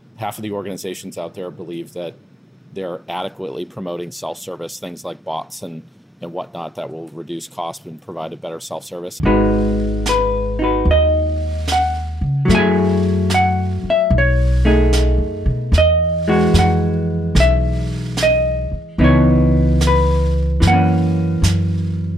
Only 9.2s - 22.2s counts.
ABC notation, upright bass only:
X:1
M:4/4
L:1/8
Q:"Swing" 1/4=74
K:G#m
V:1 name="Upright bass" clef=bass
G,,,4 D,,3 C, | F,,3 z B,,,2- (3B,,, F,, B,, | E,,2 ^E,,2 B,,,3 z | C,,4 F,,2 F,,2 |]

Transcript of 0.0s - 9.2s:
half of the organizations out there believe that they're adequately promoting self-service, things like bots and and whatnot that will reduce cost and provide a better self-service.